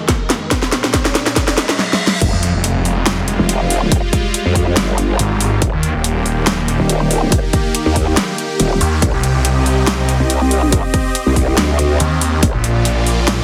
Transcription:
0.00 0.49 F2 medium
0.00 0.49 D#3 medium
0.00 0.49 G#3 medium
0.00 riser medium
0.09 kick loud
0.09 snare medium
0.09 closed hi-hat medium
0.30 snare medium
0.30 closed hi-hat medium
0.51 1.78 A#2 medium
0.51 1.77 G3 medium
0.51 1.77 D4 medium
0.51 kick loud
0.51 snare medium
0.51 closed hi-hat medium
0.63 snare medium
0.72 snare medium
0.72 closed hi-hat soft
0.84 snare medium
0.94 kick loud
0.94 snare medium
0.94 closed hi-hat medium
1.05 snare medium
1.15 snare loud
1.15 closed hi-hat medium
1.26 snare medium
1.36 kick loud
1.36 snare loud
1.36 closed hi-hat medium
1.36 reverse cymbal medium
1.48 snare medium
1.58 snare loud
1.58 closed hi-hat medium
1.69 snare medium
1.79 snare medium
1.93 snare medium
2.07 snare loud
2.21 2.31 F1 medium
2.21 5.58 G3 medium
2.21 5.58 G#3 medium
2.21 5.58 F4 medium
2.21 kick loud
2.21 closed hi-hat medium
2.21 crash loud
2.21 impact medium
2.33 2.52 F2 loud
2.43 closed hi-hat medium
2.54 3.37 F1 loud
2.64 closed hi-hat medium
2.85 open hi-hat medium
3.06 snare loud
3.06 closed hi-hat medium
3.28 closed hi-hat medium
3.39 4.01 F1 loud
3.49 closed hi-hat medium
3.70 open hi-hat loud
3.92 kick loud
3.92 closed hi-hat medium
4.13 kick loud
4.13 closed hi-hat medium
4.34 closed hi-hat medium
4.46 4.75 F2 loud
4.55 kick medium
4.55 open hi-hat medium
4.77 5.18 G1 loud
4.77 snare loud
4.77 closed hi-hat medium
4.98 closed hi-hat medium
5.19 5.60 G#1 medium
5.19 closed hi-hat medium
5.41 open hi-hat loud
5.62 5.71 D#1 loud
5.62 8.99 D#3 medium
5.62 8.99 A#3 medium
5.62 12.39 G4 loud
5.62 kick loud
5.62 closed hi-hat medium
5.73 5.93 D#2 medium
5.83 closed hi-hat medium
5.95 6.78 D#1 medium
6.04 closed hi-hat medium
6.26 open hi-hat medium
6.47 snare loud
6.47 closed hi-hat medium
6.68 closed hi-hat medium
6.80 7.42 D#1 loud
6.89 closed hi-hat medium
7.11 open hi-hat medium
7.32 kick loud
7.32 closed hi-hat medium
7.53 kick loud
7.53 closed hi-hat medium
7.75 closed hi-hat medium
7.86 8.16 D#2 loud
7.96 kick medium
7.96 open hi-hat medium
8.17 snare loud
8.17 closed hi-hat medium
8.38 closed hi-hat medium
8.60 8.79 D#1 loud
8.60 closed hi-hat medium
8.81 9.01 D#2 loud
8.81 open hi-hat medium
9.02 9.12 C2 medium
9.02 12.39 C4 medium
9.02 12.39 D#5 medium
9.02 kick loud
9.02 closed hi-hat medium
9.14 9.33 C2 loud
9.23 closed hi-hat medium
9.35 10.18 C2 loud
9.45 closed hi-hat medium
9.66 open hi-hat medium
9.87 snare loud
9.87 closed hi-hat medium
10.09 closed hi-hat medium
10.20 10.82 C2 loud
10.30 closed hi-hat medium
10.51 open hi-hat medium
10.72 kick loud
10.72 closed hi-hat medium
10.94 kick loud
10.94 closed hi-hat medium
11.15 closed hi-hat medium
11.26 11.56 C2 loud
11.36 kick medium
11.36 open hi-hat medium
11.58 11.99 D2 loud
11.58 snare loud
11.58 closed hi-hat medium
11.79 closed hi-hat soft
12.00 12.41 D#2 medium
12.00 closed hi-hat medium
12.21 open hi-hat medium
12.43 12.52 A#1 loud
12.43 13.44 A#3 medium
12.43 13.44 F4 medium
12.43 13.44 D5 loud
12.43 kick loud
12.43 closed hi-hat medium
12.54 12.74 A#1 medium
12.64 closed hi-hat medium
12.75 13.44 A#1 loud
12.85 closed hi-hat medium
13.07 open hi-hat medium
13.28 snare loud
13.28 closed hi-hat medium

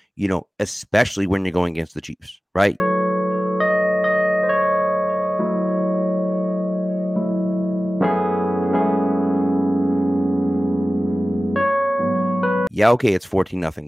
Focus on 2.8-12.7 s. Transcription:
2.80 5.39 F#3 medium
2.80 5.39 A3 medium
2.80 5.40 E4 medium
2.80 8.04 A4 medium
2.80 8.04 B4 medium
2.80 3.63 C#5 medium
3.60 4.02 D#5 loud
4.04 4.22 D#5 loud
4.43 4.49 C5 medium
4.49 5.33 C#5 medium
5.39 7.14 F#3 medium
5.39 7.14 A3 medium
5.39 7.15 E4 medium
7.15 7.55 F#3 soft
7.15 7.55 A3 soft
7.15 7.55 E4 medium
8.00 8.56 F#2 loud
8.00 8.57 A3 medium
8.00 8.57 B3 loud
8.00 8.57 C#4 loud
8.00 8.57 E4 loud
8.00 8.58 G#4 loud
8.71 10.11 F#2 medium
8.71 8.78 G#3 medium
8.71 10.12 B3 medium
8.71 10.12 C#4 medium
8.71 10.13 E4 medium
8.71 10.13 G#4 medium
8.79 10.15 A3 medium
11.56 12.46 C#5 loud
11.99 12.61 G#2 soft
11.99 12.62 F#3 soft
11.99 12.62 B3 medium
12.43 12.67 B4 medium

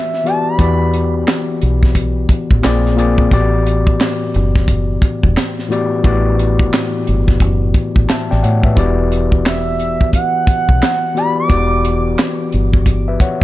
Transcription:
0.00 0.28 E5 medium
0.14 snare soft
0.24 0.55 E3 medium
0.24 0.56 B3 medium
0.24 0.56 F#4 medium
0.24 0.57 G4 medium
0.24 0.57 D5 medium
0.24 0.50 A5 medium
0.24 closed hi-hat medium
0.48 1.15 B5 medium
0.58 1.23 E2 medium
0.58 1.83 E3 medium
0.58 1.83 B3 medium
0.58 1.83 F#4 medium
0.58 1.84 G4 medium
0.58 1.84 D5 medium
0.58 kick medium
0.58 closed hi-hat medium
0.94 closed hi-hat medium
1.28 snare loud
1.28 clap medium
1.28 closed hi-hat medium
1.62 2.26 B1 medium
1.62 closed hi-hat soft
1.83 kick medium
1.83 snare soft
1.95 kick medium
1.95 closed hi-hat medium
2.29 muted fingered electric bass stroke soft
2.29 kick medium
2.29 closed hi-hat medium
2.51 2.63 A1 medium
2.51 kick medium
2.62 3.29 A#1 medium
2.62 2.94 A#2 medium
2.62 2.94 A#3 medium
2.62 2.95 C4 medium
2.62 2.95 G#4 medium
2.62 2.96 D5 medium
2.62 snare medium
2.62 clap medium
2.62 closed hi-hat medium
2.86 snare soft
2.96 3.28 A#2 medium
2.96 3.28 A#3 medium
2.96 3.29 C4 medium
2.96 3.29 G#4 medium
2.96 3.29 D5 medium
2.96 closed hi-hat medium
3.18 kick medium
3.30 3.96 A1 medium
3.30 4.55 A2 medium
3.30 4.55 E3 medium
3.30 4.56 B3 medium
3.30 4.56 F#4 medium
3.30 4.56 G4 medium
3.30 4.57 D5 medium
3.30 kick medium
3.30 closed hi-hat medium
3.66 closed hi-hat medium
3.87 kick medium
4.01 snare loud
4.01 clap medium
4.01 closed hi-hat medium
4.34 4.99 F#1 medium
4.34 closed hi-hat soft
4.55 kick medium
4.55 snare soft
4.68 kick medium
4.68 closed hi-hat medium
5.02 muted fingered electric bass stroke soft
5.02 kick medium
5.02 closed hi-hat medium
5.23 5.35 E1 medium
5.23 kick medium
5.37 snare medium
5.37 clap medium
5.37 closed hi-hat medium
5.59 snare soft
5.69 6.01 A2 medium
5.69 6.01 E3 medium
5.69 6.01 B3 medium
5.69 6.02 F#4 medium
5.69 6.02 G4 medium
5.69 6.02 D5 medium
5.69 closed hi-hat medium
6.03 6.69 A1 medium
6.03 7.28 A2 medium
6.03 7.28 E3 medium
6.03 7.28 B3 medium
6.03 7.29 F#4 medium
6.03 7.29 G4 medium
6.03 7.29 D5 medium
6.03 kick medium
6.03 closed hi-hat medium
6.39 closed hi-hat medium
6.59 kick medium
6.74 snare loud
6.74 clap medium
6.74 closed hi-hat medium
7.07 7.39 G1 medium
7.07 closed hi-hat medium
7.28 kick medium
7.28 snare soft
7.40 7.72 F#1 medium
7.40 kick medium
7.40 closed hi-hat medium
7.74 kick medium
7.74 closed hi-hat medium
7.96 8.08 A1 medium
7.96 kick medium
8.09 8.30 E5 soft
8.09 8.29 A5 medium
8.09 muted fingered electric bass stroke soft
8.09 snare medium
8.09 clap medium
8.09 closed hi-hat medium
8.31 8.43 A1 medium
8.31 8.43 D5 medium
8.31 8.42 G5 medium
8.31 snare soft
8.43 8.75 A2 medium
8.43 8.64 C#5 soft
8.43 8.63 F#5 medium
8.43 closed hi-hat medium
8.63 8.97 B4 soft
8.63 8.97 E5 medium
8.63 kick medium
8.75 9.97 E1 medium
8.75 10.00 E3 medium
8.75 10.01 B3 medium
8.75 10.01 F#4 medium
8.75 10.02 G4 medium
8.75 10.02 D5 medium
8.75 kick medium
8.75 closed hi-hat medium
9.12 closed hi-hat medium
9.32 kick medium
9.46 10.10 E5 medium
9.46 snare loud
9.46 clap medium
9.46 closed hi-hat medium
9.80 closed hi-hat soft
10.01 kick medium
10.13 11.19 F#5 medium
10.13 kick medium
10.13 closed hi-hat medium
10.47 muted fingered electric bass stroke soft
10.47 kick medium
10.47 closed hi-hat medium
10.69 10.81 B1 medium
10.69 kick medium
10.83 snare medium
10.83 clap medium
10.83 closed hi-hat medium
11.14 11.46 E3 medium
11.14 11.46 B3 medium
11.14 11.47 F#4 soft
11.14 11.47 G4 medium
11.14 11.48 D5 medium
11.14 11.38 B5 medium
11.14 closed hi-hat medium
11.39 12.02 D6 medium
11.48 12.14 E1 medium
11.48 12.73 E3 medium
11.48 12.74 B3 medium
11.48 12.74 F#4 medium
11.48 12.75 G4 medium
11.48 12.75 D5 medium
11.48 kick medium
11.48 closed hi-hat medium
11.85 closed hi-hat medium
12.19 snare loud
12.19 clap medium
12.19 closed hi-hat medium
12.52 13.17 G1 medium
12.52 closed hi-hat soft
12.73 kick medium
12.86 kick medium
12.86 closed hi-hat medium
13.08 13.20 B4 soft
13.08 13.20 E5 medium
13.20 13.41 C#5 medium
13.20 13.41 F#5 medium
13.20 muted fingered electric bass stroke soft
13.20 kick medium
13.20 closed hi-hat medium

